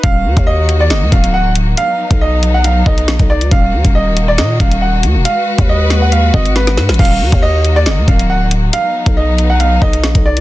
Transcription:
<<
  \new Staff \with { instrumentName = "Upright piano" } { \time 4/4 \key ees \minor \tempo 4 = 138 f''4 ees''8. d''16 ees''8 f''8 ges''8 r8 | f''4 dis''8. fis''16 f''8 dis''4 d''8 | f''4 ees''8. d''16 ees''8 f''8 ges''8 r8 | f''4 ees''8. ges''16 f''8 ees''8 ces''4 |
f''4 ees''8. d''16 ees''8 f''8 ges''8 r8 | f''4 dis''8. fis''16 f''8 dis''4 d''8 | }
  \new Staff \with { instrumentName = "String section" } { \time 4/4 \key ees \minor <ees bes ges'>1 | <fis b dis'>1 | <ees bes ges'>1 | <aes ces''>1 |
<ees bes>1 | <fis b dis'>1 | }
  \new Staff \with { instrumentName = "808-style bass" } { \clef bass \time 4/4 \key ees \minor ees,,8 ees,16 ees,4~ ees,16 ges,,16 ees,16 d,,4. | r8. b,,4.~ b,,16 b,,8 bes,,16 b,,8 d,16 | ees,,8 ees,16 ees,,4~ ees,,16 bes,8 ees,,4 ees,16 ees,,16 | r8. ees,4.~ ees,16 aes,,4 aes,16 aes,,16 |
ees,,8 ees,16 ees,4~ ees,16 ges,,16 ees,16 d,,4. | r8. b,,4.~ b,,16 b,,8 bes,,16 b,,8 d,16 | }
  \new DrumStaff \with { instrumentName = "Drums" } \drummode { \time 4/4 <hh bd>8. <hh bd>16 r8 hh8 <hh sn>8 <hh bd>16 hh16 r8 hh8 | hh8. <hh bd>16 r8 hh8 hh8 bd16 hh16 sn16 <hh bd>8 hh16 | <hh bd>8. <hh bd>16 r8 hh8 <hh sn>8 <hh bd>16 hh16 r8 hh8 | hh8. <hh bd>16 r8 <hh sn>8 hh8 bd16 hh16 sn16 <hh sn>16 sn16 <hh sn>32 hh32 |
<cymc bd>32 hh8 r32 <hh bd>16 r8 hh8 <hh sn>8 <hh bd>16 hh16 r8 hh8 | hh8. <hh bd>16 r8 hh8 hh8 bd16 hh16 sn16 <hh bd>8 hh16 | }
>>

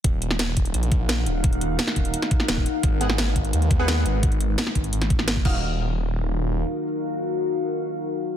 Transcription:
<<
  \new Staff \with { instrumentName = "Ambient pad" } { \time 4/4 \key ees \minor \tempo 4 = 172 << { <ees' f'' ges''>1~ | <ees' f'' ges''>1 | <aes ces''>1 | r2. r8 <ees' ges' bes' f''>8~ |
<ees' ges' bes' f''>1~ | <ees' ges' bes' f''>1 | } \\ { bes'1~ | bes'1~ | bes'1 | r1 |
r1 | r1 | } >> }
  \new Staff \with { instrumentName = "Synth stab" } { \time 4/4 \key ees \minor r1 | r1 | r8 <ces' aes' ges''>16 r2 <ces' aes' ges''>4~ <ces' aes' ges''>16~ | <ces' aes' ges''>8 r2. <ees' ges' f''>8~ |
<ees' ges' f''>1~ | <ees' ges' f''>1 | }
  \new Staff \with { instrumentName = "Detuned saw bass" } { \clef bass \time 4/4 \key ees \minor ees,,4. ees,,8 bes,,4. ees,,8~ | ees,,4 r8 ees,,8 r4 ees,,8 r8 | aes,,4. aes,,8 ees,4. aes,,8~ | aes,,4 r8 aes,,8 aes,,4 aes,,8 ees,,8~ |
ees,,2. r4 | r1 | }
  \new DrumStaff \with { instrumentName = "Drums" } \drummode { \time 4/4 <hh bd>8 hh16 sn16 <hh sn>8 <hh bd>16 hh16 hh16 hh16 <hh bd>8 <hh sn>8 hh8 | <hh bd>16 hh16 hh8 <hh sn>16 sn16 <hh bd>16 hh16 hh16 <hh sn>16 <hh bd>16 sn16 <hh sn>16 bd16 hh8 | <hh bd>8 hh16 sn16 <hh sn>8 <hh bd>16 hh16 hh16 hh16 <hh bd>8 <hh sn>8 hh8 | <hh bd>16 hh16 hh8 <hh sn>16 sn16 <hh bd>16 hh16 hh16 <hh sn>16 <hh bd>16 sn16 <hh sn>16 bd16 <cymc bd>8 |
r4 r4 r4 r4 | r4 r4 r4 r4 | }
>>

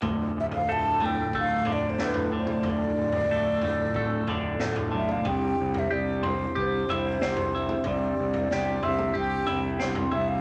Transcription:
<<
  \new Staff \with { instrumentName = "Flute" } { \time 4/4 \key d \minor \tempo 4 = 92 r8 e''16 f''16 a''8 g''8 f''8 d''16 c''16 b'8 c''8 | d''2. r8 e''16 f''16 | g''8. e''16 d''8 c''8 c''2 | d''4. e''8 g''4 r8 e''16 f''16 | }
  \new Staff \with { instrumentName = "Tonewheel organ" } { \time 4/4 \key d \minor << { <a f' a'>1~ | <a f' a'>1 | <c' e' g'>1~ | <c' e' g'>1 | } \\ { d'1~ | d'1~ | d'1~ | d'1 | } >> }
  \new Staff \with { instrumentName = "Clean electric guitar" } { \time 4/4 \key d \minor d,4 a8 a,8 a8 d8 a,8 d8 | d,4 a8 a,8 a8 d8 a,8 d8 | c4 g'8 c'8 g'8 e'8 c'8 e'8 | c4 g'8 c'8 g'8 e'8 c'8 e'8 | }
  \new Staff \with { instrumentName = "Fingered electric bass" } { \clef bass \time 4/4 \key d \minor d,,8 d,,8 d,,4 d,,8 d,,8 d,,4 | d,,8 d,,8 d,,8 d,,8 d,,8 d,,8 d,,8 b,,8 | c,8 c,8 c,4 c,8 c,8 c,4 | c,8 c,8 c,8 c,8 c,8 c,8 c,8 c,8 | }
  \new DrumStaff \with { instrumentName = "Drums" } \drummode { \time 4/4 <bd tomfh>8. tomfh16 r8 tomfh8 bd8 tomfh8 sn16 tomfh8 toml16 | <bd tomfh>8. tomfh16 r8 tomfh8 bd8 tomfh8 sn16 tomfh8 toml16 | <bd tomfh>8. tomfh16 r8 tomfh8 bd8 tomfh8 sn16 tomfh8 toml16 | <bd tomfh>8. tomfh16 sn8 tomfh16 toml16 bd8 tomfh8 sn16 tomfh16 toml8 | }
>>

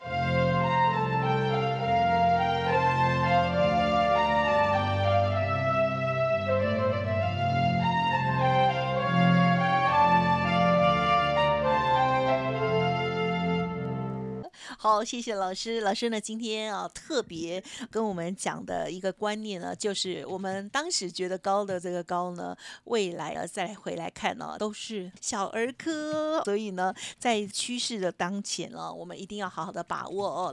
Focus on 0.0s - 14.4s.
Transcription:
<<
  \new Staff \with { instrumentName = "Violin section" } { \time 6/8 \key f \major \tempo 4. = 67 f''4 bes''8 a''8 g''8 f''8 | f''4 g''8 a''4 f''8 | f''4 bes''8 a''8 g''8 f''8 | e''4.~ e''16 c''16 d''16 c''16 d''16 e''16 |
f''4 bes''8 a''8 g''8 f''8 | f''4 g''8 a''4 f''8 | f''4 bes''8 a''8 g''8 e''8 | f''4. r4. | }
  \new Staff \with { instrumentName = "Violin section" } { \time 6/8 \key f \major f''4 bes''8 a''8 g''8 f''8 | f''4 g''8 a''4 f''8 | f''4 bes''8 a''8 g''8 f''8 | e''4.~ e''16 c''16 d''16 c''16 d''16 e''16 |
f''4 bes''8 a''8 g''8 f''8 | f''4 g''8 a''4 f''8 | f''4 bes''8 a''8 g''8 e''8 | f''4. r4. | }
  \new Staff \with { instrumentName = "Viola section" } { \time 6/8 \key f \major c''4. a'4. | bes'4. c''4. | d''2. | e''2~ e''16 r8. |
r4. c''4. | des''4. d''4.~ | d''4. c''4. | a'2~ a'16 r8. | }
  \new Staff \with { instrumentName = "Cello section" } { \clef bass \time 6/8 \key f \major f,4. c,4. | f,4. f,4. | d,4. g,4. | c4. g,8 a,8 bes,8 |
f,4. c,4. | f,4. f,4. | d4. c4. | f,4. c,4. | }
  \new Staff \with { instrumentName = "Double bass section" } { \clef bass \time 6/8 \key f \major f,,4. c,4. | f,,4. f,,4. | d,4. g,,4. | c,4. g,,4. |
f,,4. c,4. | f,,4. f,,4. | d,4. c,4. | f,,4. c,4. | }
>>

